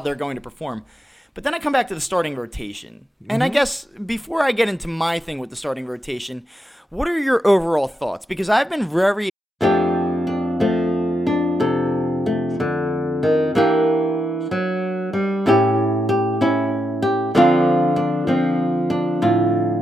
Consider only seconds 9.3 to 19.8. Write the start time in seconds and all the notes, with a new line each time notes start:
9.61 F2 F3 A3 D4 G4
10.27 D4
10.60 F3 A3
11.27 D4
11.60 C3 A4
12.26 A3
12.60 D3
13.23 D#3
13.55 E3 A#3 D4 G4
14.51 F#3
15.13 G3
15.46 A2 C#4 E4 G4
16.09 G4
16.41 C#4 E4
17.02 G4
17.35 D3 F3 C4 D4 F4
17.96 D4
18.27 F3 C4
18.90 D4
19.22 A2 F4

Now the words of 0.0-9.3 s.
they're going to perform. But then I come back to the starting rotation. And mm-hmm. I guess before I get into my thing with the starting rotation, What are your overall thoughts? Because I've been very